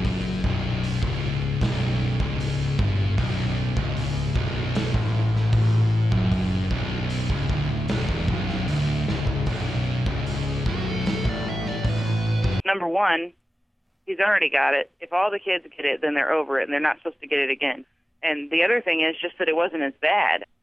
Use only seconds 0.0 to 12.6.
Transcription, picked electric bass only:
X:1
M:4/4
L:1/16
Q:1/4=76
K:Bm
V:1 name="Picked electric bass" clef=bass
F,,,2 B,,,,3 C,,,3 B,,,,3 C,,,3 G,,,2 | B,,,,3 C,,,3 B,,,,3 A,,,3 A,,,3 F,,,- | F,,,2 B,,,,3 C,,, D,,,2 B,,,, E,,, B,,,,2 D,,,2 C,,,2 | B,,,,3 C,,,3 B,,,,3 A,,,3 A,,,3 F,,, |]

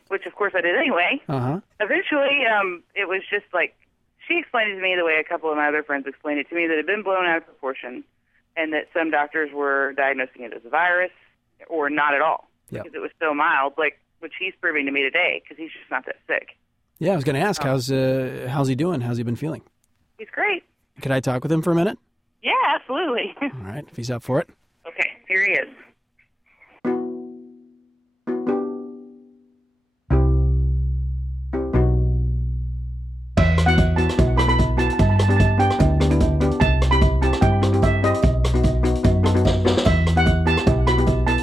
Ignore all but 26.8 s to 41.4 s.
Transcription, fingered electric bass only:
X:1
M:4/4
L:1/8
Q:1/4=148
K:Em
V:1 name="Fingered electric bass" clef=bass
z8 | z8 | C,,8 | B,,,8 |
E,,4 B,,,4 | G,,4 D,,4 | C,,4 G,,4 | B,,,4 F,,4 |
E,,4 B,,,4 |]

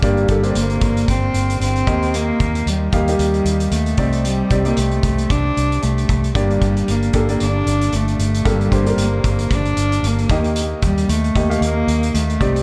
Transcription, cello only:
X:1
M:4/4
L:1/16
Q:"Swing 16ths" 1/4=114
K:Gm
V:1 name="Cello"
G,4 B,4 C4 C4 | B,4 G,2 G,6 A,4 | G,3 B, A,4 D4 A,4 | G,4 B,4 D4 A,4 |
G,4 B,4 D4 B,3 z | z2 G,2 A,4 B,4 A,4 |]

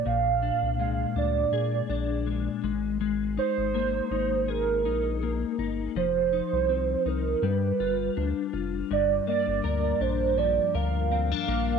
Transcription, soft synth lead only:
X:1
M:4/4
L:1/8
Q:"Swing 16ths" 1/4=81
K:Gphr
V:1 name="Soft synth lead"
f2 f d4 z | z c3 B3 z | c3 B =B3 z | d d2 c d f f2 |]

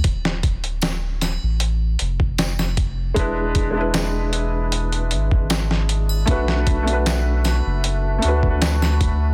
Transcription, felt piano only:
X:1
M:4/4
L:1/16
Q:1/4=77
K:Ddor
V:1 name="Felt piano"
z16 | [^G,DEB]3 [G,DEB]12- [G,DEB] | [A,D^FB]3 [A,DFB]6- [A,DFB] [A,DFB]6 |]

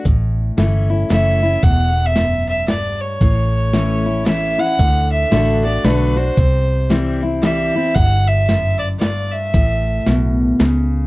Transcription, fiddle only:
X:1
M:3/4
L:1/16
Q:"Swing" 1/4=114
K:D
V:1 name="Fiddle"
z8 e4 | f3 e3 e2 d2 c2- | c8 e2 f2- | f2 e4 d2 B2 =c2- |
=c4 z4 e4 | f2 e4 d2 d2 e2- | e4 z8 |]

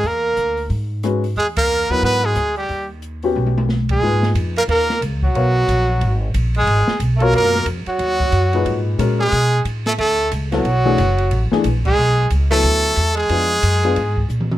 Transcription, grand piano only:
X:1
M:4/4
L:1/8
Q:"Swing" 1/4=181
K:Ebphr
V:1 name="Grand piano"
z6 [A,DGc] z | z3 [G,CFB]3 z2 | z3 [=B,D^F=G]3 z2 | [K:G#dor] [A,,DGB]4- [A,,DGB] z3 |
[B,Ace]4- [B,Ace] z3 | z3 [B,,EAc]3 z2 | z3 [A,,DGB]3 [G,CFA]2 | z6 z [F,B,=E=A] |
z [=E,=A,=DG] z3 [E,A,DG] z2 | z3 [F,B,=E=A]3 z2 | [B,=DEG] z2 [B,DEG] z4 |]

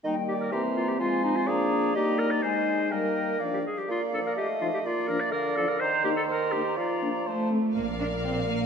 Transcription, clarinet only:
X:1
M:2/4
L:1/16
Q:1/4=125
K:Eb
V:1 name="Clarinet"
E2 G B G2 F G | F2 E F A4 | G2 B d c4 | B4 z G A G |
[K:Bb] F2 A B G2 F G | F2 B d B2 A B | c2 G A B2 G2 | F4 z4 |
z8 |]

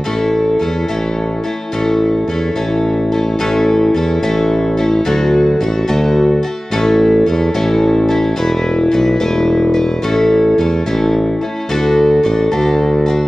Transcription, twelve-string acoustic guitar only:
X:1
M:6/8
L:1/8
Q:3/8=72
K:A
V:1 name="Twelve-string acoustic guitar"
[A,,E,A,CEA]2 [A,CEA] [A,,E,A,CEA]2 [A,CEA] | [A,,E,A,CEA]2 [A,CEA] [A,,E,A,CEA]2 [A,CEA] | [A,,E,A,CEA]2 [A,CEA] [A,,E,A,CEA]2 [A,CEA] | [D,F,A,FA]2 [F,A,FA] [D,F,A,FA]2 [A,FA] |
[A,,E,A,CEA]2 [A,CEA] [A,,E,A,CEA]2 [A,CEA] | [E,A,EB]2 [E,A,EB] [E,A,EB]2 [A,EB] | [A,,E,A,CEA]2 [A,CEA] [A,,E,A,CEA]2 [A,CEA] | [D,A,DFA]2 [A,DFA] [D,A,DFA]2 [DFA] |]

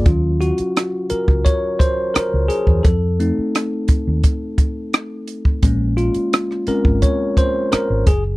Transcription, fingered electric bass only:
X:1
M:4/4
L:1/16
Q:1/4=86
K:Ebdor
V:1 name="Fingered electric bass" clef=bass
E,,3 z4 D,, z4 z D,, z _F,, | F,,3 z4 E,, z8 | B,,,3 z4 A,,, z4 z A,,, G,,,2 |]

